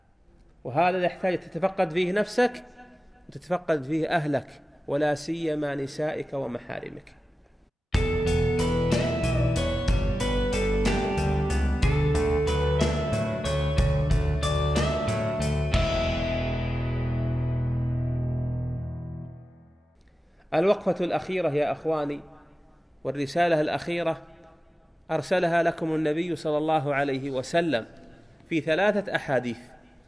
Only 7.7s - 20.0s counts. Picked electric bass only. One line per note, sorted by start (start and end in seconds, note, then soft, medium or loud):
7.94 8.16 E1 medium
8.25 8.47 E1 medium
8.58 9.02 E1 medium
9.22 9.45 B1 medium
9.55 9.77 E1 medium
9.88 10.10 G1 medium
10.20 10.42 G1 medium
10.52 10.96 G1 medium
11.17 11.39 D2 medium
11.50 11.72 C#2 medium
11.83 12.05 D2 medium
12.14 12.37 D2 medium
12.47 12.91 D2 medium
13.12 13.34 A2 medium
13.45 13.67 D2 medium
13.78 14.00 D2 medium
14.11 14.32 D2 medium
14.43 14.86 D2 medium
15.08 15.30 A2 medium
15.39 15.62 D2 medium
15.74 18.74 E1 medium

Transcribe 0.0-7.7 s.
وهذا يحتاج تتفقد فيه نفسك وتتفقد فيه أهلك ولا سيما نسائك ومحارمك.